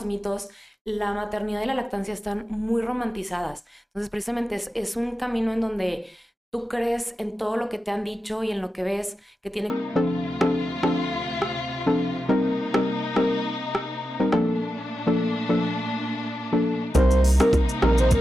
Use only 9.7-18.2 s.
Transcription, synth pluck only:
9.95 10.37 F3 medium
9.95 10.37 C4 medium
9.95 10.37 D4 medium
9.95 10.37 A4 loud
10.41 10.62 F3 medium
10.41 10.62 C4 medium
10.41 10.62 D4 medium
10.41 10.62 A4 medium
10.83 11.06 F3 medium
10.83 11.06 C4 medium
10.83 11.06 D4 medium
10.83 11.06 A4 medium
11.86 12.08 F3 medium
11.86 12.08 C4 medium
11.86 12.08 D4 medium
11.86 12.08 A4 medium
12.29 12.70 G3 medium
12.29 12.70 C4 medium
12.29 12.70 D#4 medium
12.29 12.71 A#4 loud
12.74 12.95 G3 medium
12.74 12.95 C4 medium
12.74 12.95 D#4 medium
12.74 12.95 A#4 medium
13.16 13.39 G3 medium
13.16 13.39 C4 medium
13.16 13.39 D#4 medium
13.16 13.39 A#4 medium
14.20 14.41 G3 medium
14.20 14.41 C4 medium
14.20 14.41 D#4 medium
14.20 14.41 A#4 medium
14.33 14.60 F3 loud
14.33 14.60 A#3 medium
14.33 14.60 D4 medium
14.33 14.60 A4 loud
15.07 15.28 F3 medium
15.07 15.28 A#3 medium
15.07 15.28 D4 medium
15.07 15.28 A4 medium
15.49 15.72 F3 medium
15.49 15.72 A#3 medium
15.49 15.72 D4 medium
15.49 15.72 A4 medium
16.52 16.74 F3 medium
16.52 16.74 A#3 medium
16.52 16.74 D4 medium
16.52 16.74 A4 medium
16.95 17.36 G3 medium
16.95 17.36 C4 medium
16.95 17.36 D#4 medium
16.95 17.37 A#4 loud
17.40 17.61 G3 medium
17.40 17.61 C4 medium
17.40 17.61 D#4 medium
17.40 17.62 A#4 medium
17.82 18.05 G3 medium
17.82 18.05 C4 medium
17.82 18.05 D#4 medium
17.82 18.05 A#4 medium

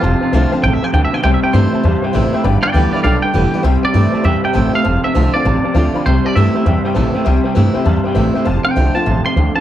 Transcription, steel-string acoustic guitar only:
0.04 0.62 F2 loud
0.33 0.52 F3 medium
0.33 0.52 A3 medium
0.33 0.52 C4 loud
0.33 0.51 F4 loud
0.52 0.64 C4 medium
0.52 0.63 F4 medium
0.64 0.93 A2 medium
0.94 1.23 B2 medium
1.23 1.82 C3 loud
1.53 1.72 E3 medium
1.53 1.72 G3 loud
1.53 1.72 C4 loud
1.53 1.71 E4 loud
1.72 1.84 C4 medium
1.72 1.83 E4 medium
1.83 2.42 G2 medium
2.13 2.32 E3 medium
2.13 2.32 G3 medium
2.13 2.33 C4 medium
2.13 2.32 E4 medium
2.33 2.44 C4 medium
2.33 2.43 E4 medium
2.44 3.02 G2 loud
2.74 2.93 D3 medium
2.74 2.93 G3 medium
2.74 2.93 B3 medium
2.74 2.92 G4 loud
2.93 3.05 B3 soft
2.93 3.04 G4 medium
3.04 3.32 D3 loud
3.34 3.53 D3 medium
3.34 3.53 G3 medium
3.34 3.53 B3 medium
3.34 3.53 G4 medium
3.54 3.65 B3 medium
3.54 3.64 G4 medium
3.64 4.23 C3 loud
3.94 4.13 E3 medium
3.94 4.13 G3 loud
3.94 4.13 C4 medium
3.94 4.12 E4 medium
4.13 4.24 C4 soft
4.13 4.24 E4 medium
4.24 4.83 G2 medium
4.53 4.73 E3 medium
4.53 4.73 G3 medium
4.53 4.73 C4 medium
4.53 4.72 E4 medium
4.73 4.85 C4 medium
4.73 4.84 E4 medium
4.85 5.43 F2 loud
5.15 5.33 F3 medium
5.15 5.34 A3 medium
5.15 5.34 C4 loud
5.15 5.33 F4 loud
5.34 5.46 C4 soft
5.34 5.45 F4 medium
5.45 6.03 C3 medium
5.75 5.94 F3 medium
5.75 5.94 A3 medium
5.75 5.94 C4 medium
5.75 5.93 F4 medium
5.94 6.06 C4 medium
5.94 6.05 F4 medium
6.06 6.64 C3 loud
6.36 6.54 E3 medium
6.36 6.55 G3 loud
6.36 6.55 C4 loud
6.36 6.54 E4 medium
6.55 6.66 C4 medium
6.55 6.65 E4 medium
6.66 7.24 G2 medium
6.95 7.14 E3 medium
6.95 7.14 G3 medium
6.95 7.14 C4 medium
6.95 7.13 E4 medium
7.14 7.26 C4 soft
7.14 7.25 E4 medium
7.26 7.84 C3 loud
7.55 7.74 E3 medium
7.55 7.75 G3 medium
7.55 7.74 C4 medium
7.55 7.73 E4 medium
7.74 7.86 C4 medium
7.74 7.85 E4 medium
7.86 8.44 G2 medium
8.15 8.34 E3 medium
8.15 8.35 G3 medium
8.15 8.35 C4 medium
8.15 8.34 E4 medium
8.35 8.47 C4 medium
8.35 8.46 E4 medium
8.45 9.04 F2 medium
8.76 8.95 F3 medium
8.76 8.95 A3 medium
8.76 8.95 C4 loud
8.76 8.94 F4 medium
8.95 9.07 C4 medium
8.95 9.06 F4 medium
9.06 9.36 E2 medium
9.37 9.60 F2 medium

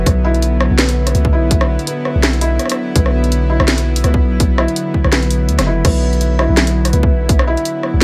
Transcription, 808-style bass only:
0.06 0.69 B1 loud
0.71 1.14 B1 medium
1.15 1.34 C#2 loud
1.33 1.78 B1 medium
2.15 2.58 B1 medium
2.96 3.59 B1 loud
3.60 4.03 B1 medium
4.04 4.24 C#2 loud
4.22 4.67 B1 medium
5.04 5.50 B1 medium
5.49 5.60 D2 medium
5.59 5.84 F#1 medium
5.85 6.48 B1 loud
6.49 6.92 B1 medium
6.93 7.13 C#2 loud
7.11 7.56 B1 medium
7.94 8.03 B1 medium

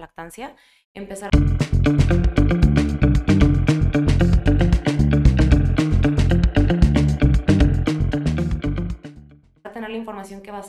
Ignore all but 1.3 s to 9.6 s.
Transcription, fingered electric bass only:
1.33 1.54 F1 medium
1.72 1.83 F1 medium
1.98 2.19 F1 medium
2.37 2.48 G1 medium
2.62 2.94 D2 medium
3.02 3.12 C2 medium
3.28 3.39 G2 medium
3.41 3.62 F1 medium
3.81 3.91 F1 medium
3.93 muted fingered electric bass stroke soft
4.06 4.37 F1 medium
4.46 4.66 G1 medium
4.99 5.19 D2 medium
5.25 5.53 C2 medium
5.52 5.72 F1 loud
5.92 6.02 F1 medium
6.17 6.38 F1 medium
6.57 6.67 G1 medium
6.82 7.13 D2 medium
7.23 7.32 C2 medium
7.48 7.58 G2 medium
7.61 7.81 F1 medium
8.00 8.10 F1 medium
8.27 8.57 D#2 medium
8.65 8.86 G1 medium
9.17 9.37 D2 medium
9.43 9.54 F1 loud

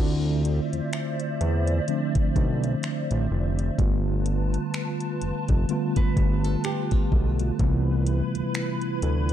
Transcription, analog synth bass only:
0.00 0.60 D2 loud
0.73 0.81 E2 soft
1.41 1.80 E2 loud
2.36 2.75 B1 medium
3.11 3.28 A1 medium
3.31 3.71 F1 loud
3.79 4.58 G1 loud
5.22 5.33 F1 soft
5.49 5.66 F1 medium
5.97 6.05 G1 soft
6.17 6.56 G1 medium
7.12 7.52 B1 medium
7.60 8.22 C2 loud
8.35 8.43 D2 soft
9.03 9.33 D2 medium

